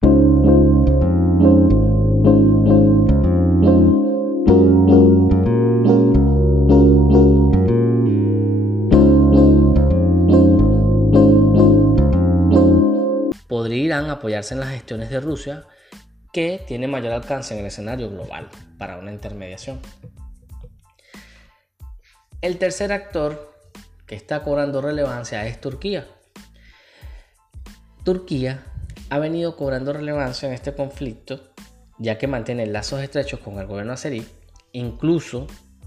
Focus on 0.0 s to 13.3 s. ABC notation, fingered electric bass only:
X:1
M:4/4
L:1/16
Q:"Swing 16ths" 1/4=108
K:Db
V:1 name="Fingered electric bass" clef=bass
D,,6 D,, F,,4- F,, A,,,4- | A,,,6 D,, F,,4- F,, z4 | G,,6 G,, B,,4- B,, D,,4- | D,,6 G,, B,,3 A,,6 |
D,,6 D,, F,,4- F,, A,,,4- | A,,,6 D,, F,,4- F,, z4 |]